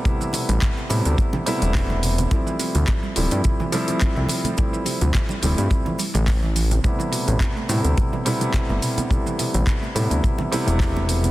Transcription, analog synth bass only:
X:1
M:4/4
L:1/16
Q:"Swing 16ths" 1/4=106
K:Ddor
V:1 name="Analog synth bass" clef=bass
z3 A,,, z2 A,, D,, z3 E,,,4- E,,, | z3 D,, z2 D,,, G,, z4 z C,, z2 | z3 D,, z2 D,,, G,, z3 A,,,4- A,,, | z3 A,,, z2 A,, D,, z4 z G,,, z2 |
z3 A,,, z2 A,, D,, z3 E,,,4- E,,, |]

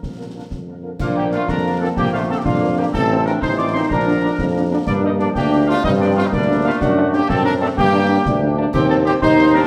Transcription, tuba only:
X:1
M:6/8
L:1/8
Q:3/8=124
K:Bb
V:1 name="Tuba" clef=bass
B,,,3 F,,3 | B,,,3 F,,3 | B,,,3 F,,3 | A,,,3 A,,,3 |
B,,,3 F,,3 | G,,3 D,,3 | G,,3 D,,3 | ^F,,3 F,,3 |
G,,3 D,,3 | E,,3 E,,3 |]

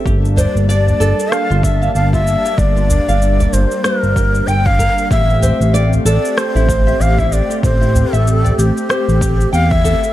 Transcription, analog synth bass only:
X:1
M:4/4
L:1/16
Q:"Swing 16ths" 1/4=95
K:Gdor
V:1 name="Analog synth bass" clef=bass
G,,,3 G,,,3 G,,, z2 G,,,3 G,,,3 z | G,,,3 G,,,3 G,,, z2 G,,,3 G,,,3 z | A,,,3 A,,,3 A,,, z2 A,,,3 A,,,3 z | A,,,3 A,,,3 A,,, z2 A,,,3 E,,3 z |]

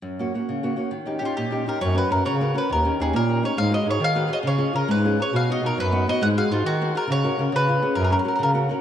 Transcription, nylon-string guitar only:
X:1
M:6/8
L:1/8
Q:3/8=136
K:F#
V:1 name="Nylon-string guitar"
F,, [A,CF] [A,CF] C, [A,CF] [A,CF] | D, [CD=G] [CDG] A,, [CDG] [CDG] | F, [CFA] [CFA] C, [CFA] [CFA] | D, [CD=G] [CDG] A, [CDG] [CDG] |
G, [FGB] [FGB] D, [FGB] [FGB] | C, [CEG] [CEG] G, [CEG] [CEG] | B,, [B,DF] [B,DF] F, [B,DF] [B,DF] | G, [FG^B] [FGB] D, [FGB] [FGB] |
C, [CFA] [CFA] C, [CEG] [CEG] | F, [CFA] [CFA] C, [CFA] [CFA] |]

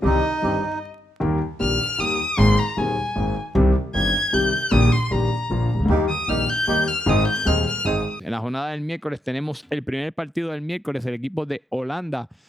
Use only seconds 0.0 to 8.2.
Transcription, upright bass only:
X:1
M:3/4
L:1/16
Q:1/4=154
K:Cm
V:1 name="Upright bass" clef=bass
C,,3/2 z2 z/2 G,,,3/2 z6 z/2 | [K:Eb] E,,3/2 z2 z/2 B,,,3/2 z2 z/2 E,,3/2 z2 z/2 | A,,,3/2 z2 z/2 E,,3/2 z2 z/2 A,,,3/2 z2 z/2 | C,,3/2 z2 z/2 G,,,3/2 z2 z/2 C,,3/2 z2 z/2 |
B,,,3/2 z2 z/2 B,,,3/2 z2 z/2 B,,,3/2 z C,,/2 _D,,/2 =D,,/2 | E,,3/2 z2 z/2 B,,,3/2 z2 z/2 E,,3/2 z2 z/2 | A,,,3/2 z2 z/2 E,,3/2 z2 z/2 A,,,3/2 z2 z/2 |]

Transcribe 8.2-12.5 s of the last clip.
En la jornada del miércoles tenemos el primer partido del miércoles, el equipo de Holanda